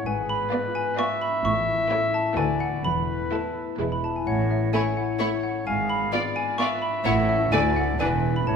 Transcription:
0.05 G#1 G#2 B4 G#5
0.21 G#3
0.29 B5
0.37 B3
0.52 B3 D4 F4 D5
0.67 F4
0.75 G#5
0.83 B4
0.98 B3 F4 D5 E5 C#6
1.14 B4
1.22 B5
1.29 D4
1.44 A1 A2 C#6
1.60 E3
1.75 A3
1.90 A3 C#4 E4 C#5
2.06 E4
2.14 A5
2.22 A4
2.37 D2 D3 A3 F#4 B4 D5 G#5
2.53 B3
2.60 F#5
2.68 B3 F#4
2.84 E1 E2 E3 B4 B5
3.00 A3
3.16 B3
3.31 A3 E4 B4 A5
3.47 A4
3.63 B4
3.79 E1 E2 E3 G#3 E4 B4
3.92 B3 B5
4.04 A5
4.10 B3 E4
4.16 G#5
4.26 A1 A2 C#5 F#5
4.41 E3
4.51 E5
4.57 A3
4.73 A3 C#4 E4 C#5 G#5
4.88 E4
4.97 F#5
5.04 A4
5.19 A3 E4 C#5 E5
5.35 A4
5.43 F#5
5.51 C#4
5.66 G#1 G#2 F5 G#5
5.82 G#3
5.90 B5
5.97 B3
6.12 B3 D4 F4 D5
6.28 F4
6.36 G#5
6.44 B4
6.58 B3 F4 D5 E5 C#6
6.75 B4
6.82 B5
6.90 D4
7.05 A1 A2 A3 E4 C#5 F#5
7.21 C#4
7.29 E5
7.36 E4 A4
7.52 D2 D3 A3 D4 D5 G#5
7.68 D4
7.76 F#5
7.84 D4 A4
7.99 E1 E2 E3 D4 B4 G#5
8.15 D4
8.31 D4 E4
8.36 B5
8.47 A1 A2 C#5 A5

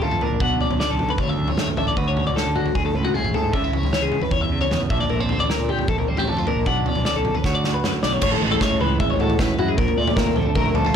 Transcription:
Already playing: F2 D3 A3 C4
0.02 F4 A4, mid tom
0.11 F2, mid tom
0.21 A#2 D4 A#4, floor tom
0.31 A#1
0.40 B1 B2 D4 F#5, kick, floor tom
0.61 C#4 D5, floor tom
0.71 B1, floor tom
0.79 D3 D5, snare
0.90 B1 A4
0.99 mid tom
1.09 B4, floor tom
1.18 D2 C#5, kick, floor tom
1.27 E5, floor tom
1.39 F#2
1.48 C#5, floor tom
1.57 D2 A3, snare, mid tom
1.68 mid tom
1.77 A1 D4 E5, floor tom, mid tom
1.87 D5, floor tom
1.97 D2 F#4 B4, kick, floor tom
2.08 C#5
2.16 C#4, floor tom
2.27 C#2 D5, floor tom
2.36 D3 A4, snare
2.46 D3
2.56 F#4, mid tom
2.66 floor tom
2.75 D2 G#4, kick, floor tom
2.85 A4, floor tom
2.95 C#2 A2 B4
3.05 F#4, floor tom
3.14 A3 G#4, mid tom
3.24 A1, mid tom
3.34 G#4 A4, floor tom
3.44 G#2
3.53 C#2 C#3 D4 E5, kick, floor tom
3.64 E4
3.73 C#4 C#5, floor tom
3.83 C#2, floor tom
3.93 E3 C#5, snare
4.02 C#2 G#4
4.12 mid tom
4.22 B4, floor tom
4.31 E2 C#5, kick, floor tom
4.41 E5, floor tom
4.52 C#3
4.61 C#5, floor tom
4.71 E2 B3, snare, mid tom
4.80 mid tom
4.90 A#1 A#2 D4 E5, kick, floor tom, mid tom
5.00 D5, floor tom
5.10 A#1 A3 A#4, floor tom
5.20 C4 C5
5.29 D3, floor tom
5.39 A1 D5, floor tom
5.50 A#4, snare
5.59 A#2
5.69 G4, mid tom
5.79 floor tom
5.88 A#1 F2 A4, kick, floor tom
5.98 A#4, floor tom
6.07 A1 G3 C5
6.17 A3 G4, floor tom
6.28 D4 A4, mid tom
6.36 F2 F4, mid tom
6.47 A#2 D4 A#4, floor tom
6.57 A#1
6.66 B1 B2 D4 F#5, kick, floor tom
6.86 C#4 D5, floor tom
6.95 B1, floor tom
7.05 D3 D5, snare
7.15 B1 A4
7.25 mid tom
7.35 B4, floor tom
7.44 D2 F#4 C#5, kick, snare
7.55 D5
7.64 F#4, snare
7.74 B4
7.83 F#2 D3, snare
8.03 B1 D5, snare
8.13 C#5
8.22 A1 A2 C#5, kick, floor tom, crash
8.32 A4, floor tom
8.42 A1 G#3 B4
8.51 A4, floor tom
8.61 A2 C#4 C#5, kick, snare, mid tom
8.71 floor tom
8.81 C#2 E3 B4, floor tom
9.00 G#1 G#3 E5, kick, floor tom
9.10 C#5, floor tom
9.20 A2 F#4 A4, floor tom
9.30 floor tom, mid tom
9.39 A2 C#4 B4, kick, snare, mid tom
9.58 F#2 E4 F#4, mid tom
9.68 G#4
9.78 A#1 A#2 A#4, kick, floor tom
9.88 floor tom
9.97 A#2 A3 D5
10.07 floor tom
10.16 A#2 C4 A#4, kick, snare, mid tom
10.26 floor tom
10.36 A#1 D3 A4, floor tom
10.55 A#1 A3 A#4, kick, floor tom
10.66 floor tom
10.75 D4 A4, floor tom
10.85 F4, floor tom, mid tom

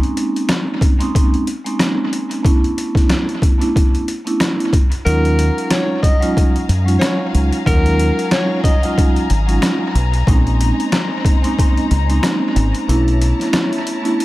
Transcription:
Already playing: G#3 A#3 C4 C#4 D#4
0.03 closed hi-hat
0.17 closed hi-hat
0.36 closed hi-hat
0.49 cross-stick, snare, closed hi-hat
0.81 kick, closed hi-hat
0.99 G#3 A#3 C4 C#4 D#4, closed hi-hat
1.15 kick, closed hi-hat
1.34 closed hi-hat
1.47 closed hi-hat
1.65 G#3 A#3 C4 C#4 D#4, closed hi-hat
1.79 cross-stick, snare, closed hi-hat
2.13 closed hi-hat
2.31 closed hi-hat
2.43 A3 B3 C#4 D4 E4, kick, closed hi-hat
2.64 closed hi-hat
2.78 closed hi-hat
2.95 kick, snare, closed hi-hat
3.09 cross-stick, snare, closed hi-hat
3.29 closed hi-hat
3.42 kick, closed hi-hat
3.58 A3 B3 C#4 D4 E4, closed hi-hat
3.76 kick, closed hi-hat
3.95 closed hi-hat
4.08 closed hi-hat
4.24 A3 B3 C#4 D4 E4, closed hi-hat
4.40 cross-stick, snare, closed hi-hat
4.60 closed hi-hat
4.73 kick, closed hi-hat
4.92 closed hi-hat
5.05 D#2 F#3 G#3 C#4 D#4 F4 A#4 F5 G#5 A#5, closed hi-hat
5.25 closed hi-hat
5.39 closed hi-hat
5.58 closed hi-hat
5.70 C#5, cross-stick, snare, closed hi-hat
6.02 D#5, kick, closed hi-hat
6.20 F#3 G#3 C#4 D#4 F4, closed hi-hat
6.37 kick, closed hi-hat
6.56 closed hi-hat
6.69 F#2, closed hi-hat
6.84 F#3 G#3 C#4 D#4 F4, closed hi-hat
6.99 C#5, cross-stick, snare, closed hi-hat
7.34 C#2, closed hi-hat
7.53 closed hi-hat
7.65 D#2 F#3 G#3 C#4 D#4 F4 A#4, kick, closed hi-hat
7.86 closed hi-hat
7.99 closed hi-hat
8.19 closed hi-hat
8.31 C#5, cross-stick, snare, closed hi-hat
8.64 D#5, kick, closed hi-hat
8.82 F#3 G#3 C#4 D#4 F4, closed hi-hat
8.98 kick, closed hi-hat
9.16 closed hi-hat
9.30 G#1, closed hi-hat
9.46 F#3 G#3 C#4 D#4 F4, closed hi-hat
9.62 cross-stick, snare, closed hi-hat
9.95 B1, closed hi-hat
10.14 closed hi-hat
10.26 A#1 G#3 A#3 C4 C#4 D#4 C5, kick, closed hi-hat
10.47 closed hi-hat
10.61 closed hi-hat
10.80 closed hi-hat
10.92 cross-stick, snare, closed hi-hat
11.25 kick, closed hi-hat
11.42 G#3 A#3 C4 C#4 D#4, closed hi-hat
11.59 kick, closed hi-hat
11.77 closed hi-hat
11.91 C#2, closed hi-hat
12.08 G#3 A#3 C4 C#4 D#4, closed hi-hat
12.23 cross-stick, snare, closed hi-hat
12.56 G#1, closed hi-hat
12.75 closed hi-hat
12.86 B1 A3 B3 C#4 D4 E4 C#5 A5, closed hi-hat
13.08 closed hi-hat
13.22 closed hi-hat
13.40 snare, closed hi-hat
13.53 cross-stick, snare, closed hi-hat
13.73 closed hi-hat
13.87 closed hi-hat
14.02 A3 B3 C#4 D4 E4, closed hi-hat
14.20 closed hi-hat

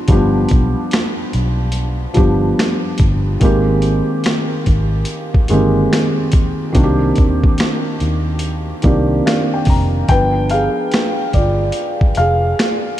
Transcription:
Already playing: F3 G3 B3 D4 F4
0.08 G1 F3 G3 B3 D4, kick, closed hi-hat
0.12 G4
0.49 B1, kick, closed hi-hat
0.91 finger snap, snare, closed hi-hat
1.33 B1, closed hi-hat
1.72 closed hi-hat
2.14 G1 F3 G3 B3 D4, kick, closed hi-hat
2.18 G4
2.59 finger snap, snare, closed hi-hat
2.98 G1, kick, closed hi-hat
3.40 G#1 D#3 G#3 A#3 C4, kick, closed hi-hat
3.44 G4
3.82 closed hi-hat
4.24 finger snap, snare, closed hi-hat
4.66 G#1, kick, closed hi-hat
5.05 closed hi-hat
5.34 kick
5.48 G1 D#3 G#3 A#3 C4, closed hi-hat
5.54 G4
5.93 finger snap, snare, closed hi-hat
6.32 kick, closed hi-hat
6.72 C2 D#3 A#3 C4 D4, kick, closed hi-hat
6.77 F#4
6.83 G4
7.16 D#2, kick, closed hi-hat
7.44 kick
7.58 finger snap, snare, closed hi-hat
8.00 D#2, closed hi-hat
8.39 closed hi-hat
8.82 C2 D#3 A#3 C4 D4 D5, kick, closed hi-hat
8.87 G4
9.26 F5, finger snap, snare, closed hi-hat
9.54 G5
9.65 F1, kick, open hi-hat
9.70 A#5
10.09 G1 F3 B3 D4 B4 G5, kick, closed hi-hat
10.50 G#4 F5, closed hi-hat
10.91 finger snap, snare, closed hi-hat
11.33 G1 F4 D5, kick, closed hi-hat
11.72 closed hi-hat
12.01 kick
12.15 F1 F5, closed hi-hat
12.20 G#4
12.59 finger snap, snare, closed hi-hat

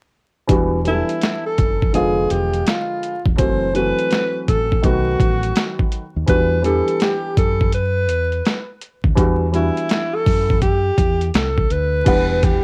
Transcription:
0.47 E1 E3 G3 B3 D4 F#4, kick, closed hi-hat
0.84 E3 F#3 B3 D4 E4 A4, closed hi-hat
0.91 G3
1.09 closed hi-hat
1.21 snare, closed hi-hat
1.46 A4
1.58 F#1, kick, closed hi-hat
1.82 kick
1.93 F1 D3 F3 G#3 B3 F4 G#4, closed hi-hat
2.30 E1 G4, closed hi-hat
2.54 closed hi-hat
2.67 F4, snare, closed hi-hat
3.03 closed hi-hat
3.25 E1, kick
3.37 F#1 E3 F#3 A3 C4 F#4 C5, kick, closed hi-hat
3.74 E3 F#3 A3 C4 F#4 B4, closed hi-hat
3.99 closed hi-hat
4.11 snare, closed hi-hat
4.48 A1 A4, kick, closed hi-hat
4.72 kick
4.82 B1 D#3 F#3 A3 B3 F#4, kick, closed hi-hat
5.20 A1, kick, closed hi-hat
5.43 closed hi-hat
5.56 snare, closed hi-hat
5.79 kick
5.92 closed hi-hat
6.16 D#2
6.26 E2 E3 G3 B3 D4 F#4 B4, kick, closed hi-hat
6.62 E3 G3 B3 D4 G4 A4, closed hi-hat
6.88 closed hi-hat
7.00 G4, snare, closed hi-hat
7.37 F#2 A4, kick, closed hi-hat
7.61 kick
7.73 B4, closed hi-hat
8.09 E2, closed hi-hat
8.32 closed hi-hat
8.45 snare, closed hi-hat
8.81 closed hi-hat
9.04 D2, kick
9.15 E2 E3 G3 B3 D4 F#4, kick, closed hi-hat
9.52 E3 G3 B3 D4 E4 F#4, closed hi-hat
9.77 closed hi-hat
9.89 snare, closed hi-hat
10.14 A4
10.26 F#2, kick, open hi-hat
10.50 kick
10.62 G4, kick, closed hi-hat
10.98 E2, kick, closed hi-hat
11.21 closed hi-hat
11.34 C2 A4, snare, closed hi-hat
11.58 kick
11.70 D2 B4, closed hi-hat
12.04 E1 E3 G3 B3 D4 F#5, kick, closed hi-hat, crash
12.43 G4, kick, closed hi-hat

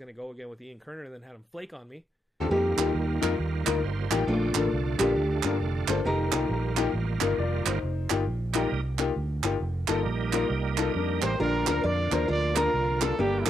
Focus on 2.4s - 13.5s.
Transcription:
Already playing: A4
2.50 F2 D#3 G3 A#3 D#4 F4 G4
2.77 D#2 A#3 D#4 F4 G4, clap
2.95 D#2
3.21 F2 A#3 D#4 F4 A#4, clap
3.39 D#2
3.66 D2 A#3 D#4 F4 A#4, clap
3.83 G1 C5
4.11 A1 A#3 D#4 F4 G4, clap
4.27 A#1 A#2 D3 A3 D4 F4
4.55 A1 A#3 D4 F4 A4, clap
4.72 C2
4.99 A#1 A#3 D4 F4 G4 A4, clap
5.16 D2
5.43 G2 A#3 D4 F4 A#4, clap
5.60 F1
5.88 G1 A#3 D4 F4 A4 C5, clap
6.04 F1 D#3 G3 A#3 D#4 F4 G4 A#4
6.32 C2 A#3 D#4 F4 G4, clap
6.49 A#1
6.77 A#3 D#4 F4 G4, clap
6.93 A1
7.20 G1 A#3 D#4 F4 A#4, clap
7.38 F1 F4 D5
7.66 G1 D#4 C5, clap
7.83 F1
8.10 G1 A#3 D#4 F4 G4, clap
8.27 A#1
8.53 G3 A#3 D#4 F4 G4, clap
8.72 C2
8.99 A#3 D#4 F4 G4, clap
9.16 D2
9.43 G1 A#3 D#4 F4 G4, clap
9.60 F1
9.88 G1 G3 A#3 D#4 F4 A4, clap
10.05 A#1
10.33 A#3 D#4 F4 A#4, clap
10.50 C2
10.78 A#3 D#4 F4 A4, clap
10.95 F2 D4 A#4
11.22 A1 A#3 G4 C5, clap
11.39 A#1 A#2 D3 F3 A#3 D4 F4 A#4
11.67 D2 A#3 D4 F4 A#4, clap
11.84 F2 D5
12.12 D#2 A#3 D4 F4 A#4 C5, clap
12.28 D2 F4 A#4 D5
12.56 A#3 D4 F4 A#4, clap
12.74 C2
13.01 A#3 D4 F4 A4, clap
13.18 G1 G2 D3 G3 A3 A#3 D4 G4
13.23 A#3
13.41 E4
13.46 F4, clap

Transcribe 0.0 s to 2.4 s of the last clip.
going to go again with Ian Kerner and then had him flake on me.